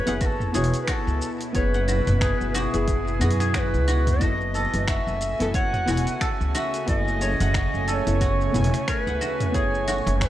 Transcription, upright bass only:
0.07 F#1
0.55 E1
1.07 C#2
1.54 F#1
2.07 F#1
2.40 F#1
2.74 F#1
3.21 F#2
3.74 C#2
4.21 F#1
4.74 F#1
5.07 F#1
5.41 F#1
5.88 E1
6.41 C#2
6.88 F#1
7.40 F#1
7.74 F#1
8.07 F#1
8.54 E1
9.07 C#2
9.54 F#1
10.06 F#1

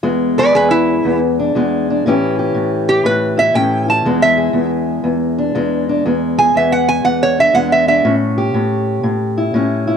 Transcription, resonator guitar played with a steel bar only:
0.38 B4 D5
0.55 G#4 B4
0.71 E4
2.89 G4
3.06 B4
3.39 E5
3.55 G5
3.90 A5
4.22 E5
6.39 G#5
6.57 E5
6.72 F#5
6.89 G#5
7.05 F#5
7.23 C#5
7.40 E5
7.55 F#5
7.72 E5
7.88 E5

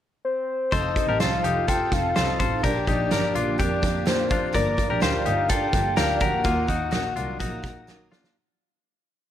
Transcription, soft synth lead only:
0.25 C5
0.72 D#5
1.21 F5
1.69 G5
1.93 F5
2.40 F5
2.64 D5
2.89 D5
4.08 C5
4.55 D5
5.02 F5
5.50 G5
5.97 F5
6.22 F#5

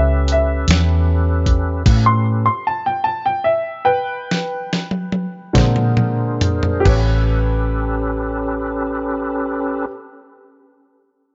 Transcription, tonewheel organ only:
Already playing: C#4 G4 A4 B4
1.85 C#4 G4 A4 B4
5.54 D4 G#4 A#4 C5
6.86 C#4 G4 A4 B4

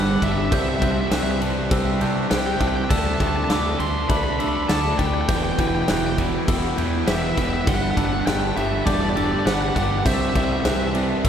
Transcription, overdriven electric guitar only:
Already playing: G2 D3 G3
0.21 G2 D3 G3
0.51 C3 G3 C4
0.81 C3 G3 C4
1.11 C3 G3 C4
1.40 C3 G3 C4
1.70 C3 G3 C4
2.00 C3 G3 C4
2.30 C3 G3 C4
2.60 C3 G3 C4
2.90 D3 A3 D4
3.19 D3 A3 D4
3.49 D3 A3 D4
3.79 D3 A3 D4
4.09 D3 A3 D4
4.39 D3 A3 D4
4.69 D3 A3 D4
4.99 D3 A3 D4
5.28 E2 B2 E3
5.58 E2 B2 E3
5.87 E2 B2 E3
6.18 E2 B2 E3
6.47 E2 B2 E3
6.77 E2 B2 E3
7.07 E2 B2 E3
7.37 E2 B2 E3
7.67 G2 D3 G3
7.97 G2 D3 G3
8.27 G2 D3 G3
8.56 G2 D3 G3
8.86 G2 D3 G3
9.16 G2 D3 G3
9.45 G2 D3 G3
9.75 G2 D3 G3
10.05 C3 G3 C4
10.35 C3 G3 C4
10.64 C3 G3 C4
10.94 C3 G3 C4
11.24 C3 G3

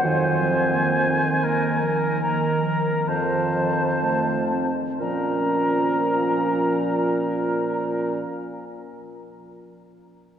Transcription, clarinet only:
0.03 D#3
0.38 F3
0.72 A#3
1.07 C4
1.43 A#3
1.82 F3
2.23 D#3
2.63 F3
3.08 D#3
3.53 F3
4.03 A3
4.53 C4
4.99 C#4

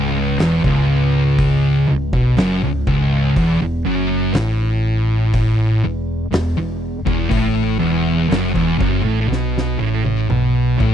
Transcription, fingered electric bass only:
Already playing: C#1
0.41 E1
0.65 C#1
1.91 C#1
2.14 B1
2.39 F#1
2.64 C#1
2.87 C#1
3.36 E1
3.61 E1
3.86 F#1
4.35 A1
5.85 E1
6.34 E1
6.58 E1
7.07 E1
7.32 A1
7.82 E1
8.30 F#1
8.56 E1
8.80 F#1
9.07 A1
9.30 B1
9.80 A1
10.30 B1
10.80 A1

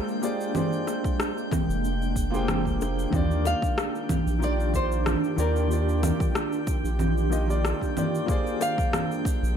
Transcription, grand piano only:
Already playing: A#3 F4 G4 G#4 C5 D5
0.22 A#3 F4 G4 G#4 C5 D5
0.53 A#3 F4 G4 G#4
0.57 C5 D5
2.30 A#3 F4 G4
2.35 G#4 C5 G5
3.10 D#3 A#3 F4
3.15 G4 D5
4.39 D#3 A#3 F4
4.43 G4 D5
5.36 D#3 A#3 F4 G4 D5
5.67 D#3 A#3 F4
5.72 G4 D5
7.30 D#3 A#3 F4 G4 D#5
7.48 D#3 A#3 F4 G4 D5
7.96 D#3 A#3 F4 G4 D5
8.26 A#3 F4 G4 G#4
8.31 C5 D5

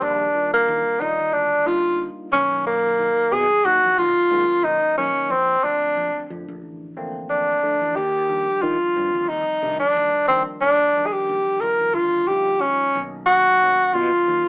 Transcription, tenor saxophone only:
0.03 D4
0.53 A#3
1.01 D#4
1.33 D4
1.67 F4
2.32 C#4
2.66 A#3
3.32 G#4
3.65 F#4
3.98 F4
4.64 D#4
4.97 C#4
5.30 C4
5.64 D4
7.30 D4
7.95 G4
8.61 F4
9.28 D#4
9.79 D4
10.28 C4
10.61 D4
11.06 G#4
11.12 G4
11.60 A#4
11.94 F4
12.27 G4
12.61 C#4
13.26 F#4
13.94 F4

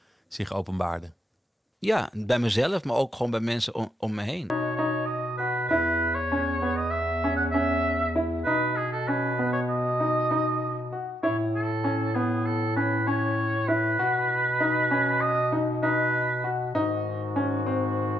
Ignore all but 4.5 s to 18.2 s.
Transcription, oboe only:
Already playing: C#5
4.76 C#5
5.06 D#5
5.38 B4
5.68 B4
6.15 C#5
6.76 D#5
6.90 E5
7.37 F#5
7.52 E5
8.44 B4
8.77 G#4
8.92 A4
9.08 B4
9.53 C#5
9.69 D#5
11.23 C#5
11.55 A4
12.15 G#4
12.46 A4
12.76 B4
13.07 C#5
13.68 B4
15.21 D#5
15.83 B4

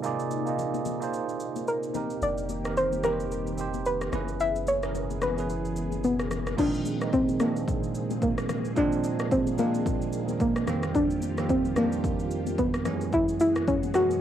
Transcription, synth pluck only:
1.68 A#4
2.23 D5
2.77 C5
3.04 A#4
3.86 B4
4.41 E5
4.68 C#5
5.23 B4
6.04 B3
6.59 D4
7.13 C4
7.41 A#3
8.23 A#3
8.77 D4
9.32 C4
9.59 A#3
10.41 A#3
10.95 D4
11.50 C4
11.77 A#3
12.59 B3
13.14 E4
13.41 E4
13.68 C#4
13.95 F#4

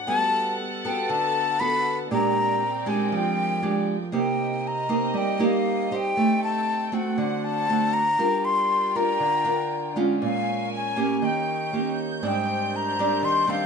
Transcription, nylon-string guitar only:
0.07 G3 B3 F#4 A4
0.85 B3 F#4 A4
1.09 D3
1.60 B3 F#4 A4
2.11 A#2 G#3 D4 G4
2.86 G#3 D4 G4
3.12 F3
3.62 G#3 D4 G4
4.12 C3 A#3 D#4 G4
4.89 A#3 D#4 G4
5.14 G3
5.39 A#3 D#4 G4
5.91 D#4 G4 C5
6.17 A3
6.92 A3 C4 F#4
7.18 D3
7.69 A3 C4 F#4
8.19 G3 D4 F4 A#4
8.95 D4 F4 A#4
9.20 D3
9.45 D4 F4 A#4
9.96 G#3 C#4 F4
10.22 A#2
10.96 A#3 C#4 G4
11.22 D#3
11.73 A#3 C#4 G4
12.23 G#2 G3 C4 D4
12.99 G3 C4 D4
13.22 D#3
13.47 G3 C4 D4

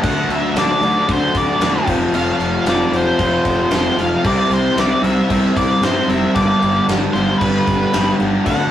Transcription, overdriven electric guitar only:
0.04 D3 A3 D4
0.56 D3 A3 D4
0.82 D3 A3 D4
1.08 D3 A3 D4
1.62 D3 A3 D4
1.88 F2 C3 F3
2.13 F2 C3 F3
2.67 F2 C3 F3
2.93 F2 C3 F3
3.19 F2 C3 F3
3.71 F2 C3 F3
3.97 F2 C3 F3
4.25 C3 G3 C4
4.77 C3 G3 C4
5.04 C3 G3 C4
5.30 C3 G3 C4
5.83 C3 G3 C4
6.08 C3 G3 C4
6.34 G2 D3 G3
6.88 G2 D3 G3
7.14 G2 D3 G3
7.40 G2 D3 G3
7.92 G2 D3 G3
8.19 G2 D3 G3
8.44 D3 A3 D4

